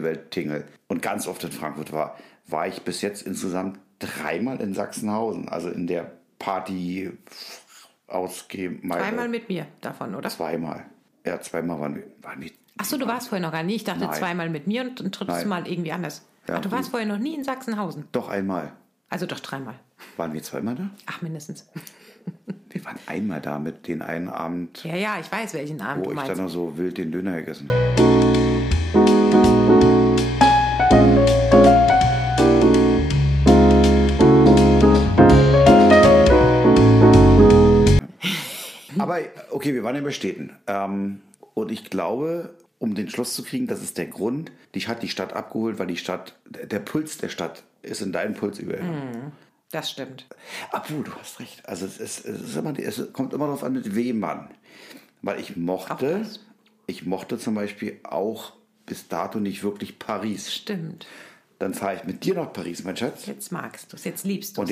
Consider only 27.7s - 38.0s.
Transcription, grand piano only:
27.70 27.83 B4 medium
27.97 28.53 A3 soft
27.97 28.53 C#4 soft
27.97 28.54 D#4 soft
27.97 28.54 F#4 soft
28.94 29.29 G#3 medium
28.94 29.29 B3 soft
28.94 29.29 D#4 soft
28.94 29.29 F#4 medium
29.33 29.66 G#3 soft
29.33 29.67 B3 soft
29.33 29.67 D#4 soft
29.33 29.67 F#4 medium
29.68 30.15 A3 medium
29.68 30.15 C#4 soft
29.68 30.15 D#4 soft
29.68 30.16 F#4 medium
30.41 30.79 G#5 loud
30.80 30.91 F#5 medium
30.90 31.12 G#3 medium
30.90 31.12 C4 soft
30.90 31.12 C#4 soft
30.90 31.13 F4 medium
30.90 30.97 D#5 medium
31.16 31.50 C#5 medium
31.51 31.63 G#3 medium
31.51 31.63 C4 medium
31.51 31.64 C#4 soft
31.51 31.64 F4 medium
31.51 31.64 C#5 medium
31.66 31.89 F5 medium
31.90 32.58 F#5 medium
32.38 32.59 A#3 soft
32.38 32.59 D4 soft
32.38 32.59 E4 soft
32.38 32.59 G4 medium
32.61 32.93 A3 soft
32.61 32.93 C#4 soft
32.61 32.93 D#4 soft
32.61 32.93 F#4 soft
33.46 34.02 G#3 medium
33.46 34.02 C4 medium
33.46 34.03 D#4 soft
33.46 34.03 F4 medium
34.19 34.41 A3 medium
34.19 34.41 C#4 soft
34.19 34.42 E4 medium
34.19 34.42 F#4 medium
34.45 34.76 G#3 medium
34.45 34.76 C4 soft
34.45 34.77 D#4 soft
34.45 34.77 F4 medium
34.81 34.92 G#3 medium
34.81 34.93 C4 soft
34.81 34.93 D#4 soft
34.81 34.93 G#4 medium
35.18 35.29 C#3 medium
35.18 35.29 G#3 medium
35.18 35.29 C4 medium
35.18 35.29 D#4 medium
35.18 35.29 F4 medium
35.18 35.53 G#4 medium
35.18 35.51 C5 medium
35.54 35.67 C#5 medium
35.66 36.22 G#3 medium
35.66 36.23 C4 medium
35.66 36.23 D#4 medium
35.66 36.23 F4 medium
35.66 35.91 F5 medium
35.91 36.02 D#5 loud
36.05 36.28 C#5 medium
36.30 36.63 D#4 medium
36.30 36.64 F#4 soft
36.30 36.62 B4 medium
36.64 36.98 A3 soft
36.64 36.98 C#4 soft
36.64 36.98 D#4 soft
36.64 36.99 F#4 medium
37.01 37.35 A3 medium
37.01 37.35 C#4 medium
37.01 37.35 D#4 medium
37.01 37.36 F#4 medium
37.38 37.84 G#3 medium
37.38 37.84 B3 soft
37.38 37.85 D#4 soft
37.38 37.85 G#4 medium

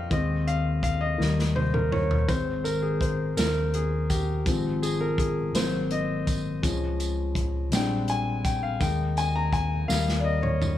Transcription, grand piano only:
0.00 0.13 A#4 medium
0.00 0.13 C5 medium
0.00 0.13 C#5 medium
0.00 0.13 D5 medium
0.00 0.12 D#5 medium
0.00 0.13 F5 medium
0.00 0.13 G5 medium
0.10 1.16 D#3 soft
0.10 1.16 G#3 soft
0.10 1.16 C4 medium
0.10 0.45 D#5 medium
0.47 0.82 F5 medium
0.83 1.02 F5 medium
1.01 1.57 D#5 medium
1.18 1.67 D#3 soft
1.18 1.68 G3 soft
1.18 1.68 A#3 soft
1.56 1.75 C5 medium
1.74 1.93 A#4 medium
1.92 2.30 C#5 medium
2.28 2.77 D#3 soft
2.28 2.77 G#3 soft
2.28 2.77 C4 medium
2.28 2.66 C5 medium
2.64 2.69 A#4 medium
2.82 3.01 G#4 medium
3.01 3.38 C5 medium
3.37 3.75 A#4 medium
3.74 4.11 G#4 medium
4.10 4.84 G4 medium
4.46 5.51 F3 medium
4.46 5.51 G#3 soft
4.46 5.51 C4 medium
4.82 5.01 G#4 medium
5.01 5.19 A#4 medium
5.19 5.56 G#4 medium
5.54 6.59 F#3 medium
5.54 6.59 A#3 soft
5.54 6.60 C4 medium
5.54 5.92 C5 medium
5.92 6.96 D#5 medium
6.63 7.11 F3 soft
6.63 7.11 G#3 soft
6.63 7.12 C#4 medium
7.72 8.77 G3 medium
7.72 8.77 G#3 soft
7.72 8.77 C4 soft
7.72 8.77 D4 medium
7.72 8.11 G5 medium
8.10 8.46 G#5 medium
8.45 8.63 G5 medium
8.63 8.81 F5 medium
8.80 9.85 G#3 medium
8.80 9.85 A#3 soft
8.80 9.86 D#4 medium
8.80 9.18 G5 medium
9.18 9.34 G#5 loud
9.36 9.54 A#5 medium
9.53 9.87 G#5 medium
9.88 10.37 G3 medium
9.88 10.37 A#3 soft
9.88 10.37 D#4 medium
9.88 10.21 F5 medium
10.20 10.25 D5 medium
10.24 10.44 D#5 medium
10.42 10.77 C#5 medium

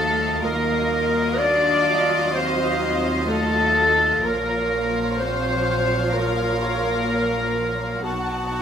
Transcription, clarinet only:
0.00 0.43 A4 medium
0.44 1.40 A#4 medium
1.39 2.36 D5 medium
2.34 3.01 C5 medium
3.29 4.27 A4 medium
4.25 5.19 A#4 medium
5.20 6.16 C5 medium
6.14 8.05 A#4 medium
8.04 8.62 F#4 medium

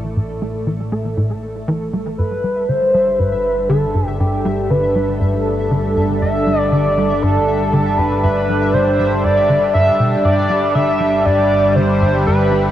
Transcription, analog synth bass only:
0.16 0.40 A2 medium
0.42 0.66 A3 medium
0.67 0.83 E3 medium
0.92 1.08 A3 medium
1.17 1.34 A2 medium
1.68 1.92 E3 loud
1.93 2.09 G3 medium
2.19 2.42 G2 medium
2.44 2.68 G3 medium
2.69 2.85 D3 medium
2.94 3.10 G3 medium
3.19 3.35 G2 medium
3.70 3.86 D3 loud
3.95 4.04 G2 medium
4.20 4.44 G2 medium
4.45 4.69 G3 medium
4.70 4.87 D3 medium
4.95 5.12 G3 medium
5.21 5.37 G2 medium
5.71 5.87 D3 loud
5.96 6.06 G2 medium
6.22 6.46 G2 medium
6.47 6.71 G3 medium
6.72 6.88 D3 medium
6.97 7.14 G3 medium
7.23 7.39 G2 medium
7.73 7.89 D3 loud
7.98 8.08 G2 medium
8.24 8.47 G2 medium
8.49 8.73 G3 medium
8.74 8.90 D3 medium
8.99 9.15 G3 medium
9.24 9.40 G2 medium
9.49 9.59 D3 loud
9.75 9.91 G2 loud
10.00 10.16 B2 medium
10.25 10.49 G2 medium
10.50 10.74 G3 medium
10.75 10.92 D3 medium
11.00 11.17 G3 medium
11.26 11.42 G2 medium
11.76 11.92 D3 loud
12.01 12.11 G2 medium
12.26 12.51 G2 medium
12.52 12.72 G3 medium

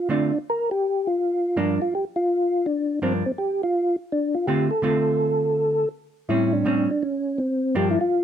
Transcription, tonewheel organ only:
0.11 0.38 D4 medium
0.50 0.70 A#4 medium
0.71 1.08 G4 loud
1.07 1.57 F4 medium
1.57 1.80 D4 medium
1.82 1.94 F4 medium
1.95 2.05 G4 medium
2.16 2.67 F4 medium
2.66 2.99 D4 medium
3.03 3.13 C4 medium
3.26 3.32 C4 medium
3.38 3.62 G4 loud
3.63 3.96 F4 medium
4.12 4.35 D4 medium
4.34 4.46 F4 medium
4.47 4.69 G4 medium
4.71 5.89 A4 medium
6.29 6.53 E4 medium
6.53 6.90 D4 medium
6.91 7.03 D4 medium
7.03 7.40 C#4 medium
7.38 7.76 C4 medium
7.76 7.89 G4 loud
7.91 7.99 E4 medium
8.01 8.23 F4 loud

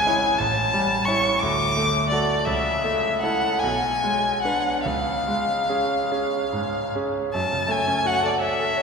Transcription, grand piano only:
0.00 0.38 C#2 soft
0.00 0.27 G#3 soft
0.07 0.37 E4 soft
0.07 0.37 C#5 soft
0.40 1.38 A1 soft
0.74 1.28 G3 soft
1.08 1.38 E4 soft
1.08 1.39 C#5 soft
1.43 2.42 D2 medium
1.77 2.31 A3 soft
2.12 2.43 F#4 soft
2.12 2.43 A4 soft
2.47 3.58 C#2 soft
2.84 3.46 A3 soft
3.23 3.58 E4 soft
3.23 3.58 A4 soft
3.63 4.81 B1 soft
4.04 4.68 G#3 soft
4.45 4.81 D4 soft
4.45 4.81 B4 soft
4.86 7.30 C#2 soft
5.27 5.94 G#3 soft
5.69 6.07 C#4 soft
5.69 6.07 G#4 soft
6.12 6.49 C#4 soft
6.12 6.49 G#4 soft
6.53 7.18 G#2 soft
6.95 7.30 C#4 soft
6.95 7.30 G#4 soft
7.34 8.82 F#2 soft
7.52 7.80 C#3 soft
7.68 7.97 A3 soft
7.87 8.15 C#4 soft
8.05 8.33 F#4 soft
8.23 8.51 A4 soft
8.41 8.70 C#5 soft
8.60 8.82 A4 soft
8.77 8.82 C#5 soft

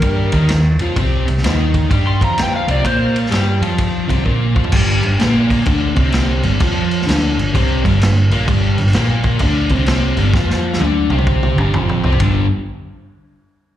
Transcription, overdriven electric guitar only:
0.03 0.32 G3 medium
0.03 0.33 G4 medium
0.34 0.49 D#3 medium
0.34 0.50 D#4 loud
0.50 0.74 D#3 medium
0.81 0.96 F3 medium
0.81 0.97 F4 loud
0.97 1.25 C3 loud
0.97 1.27 C4 loud
1.27 1.40 C3 medium
1.44 1.90 D#3 medium
1.44 1.91 D#4 loud
1.90 2.20 G3 loud
1.90 2.20 G4 medium
2.21 2.67 F3 medium
2.21 2.67 F4 loud
2.68 2.84 C3 medium
2.68 2.85 C4 loud
2.84 3.30 A#3 medium
2.84 3.31 A#4 loud
3.30 3.61 G3 loud
3.30 3.61 G4 loud
3.61 4.08 F3 medium
3.61 4.08 F4 loud
4.08 4.24 C3 medium
4.08 4.25 C4 loud
4.25 4.55 A#2 loud
4.25 4.55 A#3 loud
4.55 4.72 F3 loud
4.55 4.72 F4 loud
4.72 5.01 G2 medium
4.72 5.02 G3 loud
5.02 5.16 G2 medium
5.19 5.66 A#2 loud
5.19 5.66 A#3 loud
5.66 5.95 D3 medium
5.66 5.96 D4 loud
5.95 6.42 C3 medium
5.95 6.43 C4 loud
6.44 6.60 G2 medium
6.44 6.60 G3 loud
6.61 7.06 F3 medium
6.61 7.06 F4 loud
7.06 7.36 D3 medium
7.06 7.36 D4 loud
7.36 7.50 G2 medium
7.53 7.83 C3 loud
7.53 7.83 C4 loud
7.84 8.00 G2 medium
7.84 8.00 G3 loud
8.02 8.25 G2 medium
8.32 8.47 A#2 medium
8.32 8.47 A#3 loud
8.47 8.77 G2 medium
8.47 8.77 G3 loud
8.79 8.91 G2 medium
8.96 9.41 A#2 medium
8.96 9.41 A#3 loud
9.42 9.70 D3 medium
9.42 9.71 D4 loud
9.71 10.17 C3 medium
9.71 10.17 C4 loud
10.19 10.34 G2 medium
10.19 10.34 G3 loud
10.35 10.80 F3 medium
10.35 10.81 F4 loud
10.80 11.10 D3 loud
10.80 11.10 D4 loud
11.11 11.57 C3 medium
11.11 11.57 C4 loud
11.57 11.73 G2 medium
11.57 11.74 G3 loud
11.74 12.03 F2 medium
11.74 12.03 F3 loud
12.04 12.20 C3 loud
12.04 12.21 C4 loud
12.20 12.45 G2 medium
12.20 12.45 D3 loud
12.20 12.45 G3 loud

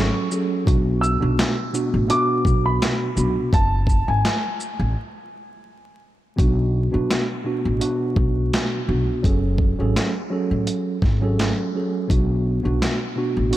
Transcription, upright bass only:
0.67 1.15 B1 loud
1.22 1.36 B1 medium
1.94 2.08 A1 medium
2.45 2.76 B1 medium
3.17 3.34 B1 loud
3.53 4.01 F#1 loud
4.08 4.22 G#1 medium
4.79 4.93 A1 medium
6.38 6.86 B1 loud
6.94 7.08 B1 medium
7.65 7.79 A1 medium
8.16 8.47 B1 medium
8.89 9.06 B1 medium
9.24 9.72 F#1 loud
9.80 9.93 G#1 medium
10.51 10.65 A1 medium
11.02 11.50 G#1 medium
12.10 12.58 B1 loud
12.65 12.79 B1 medium
13.37 13.50 A1 medium

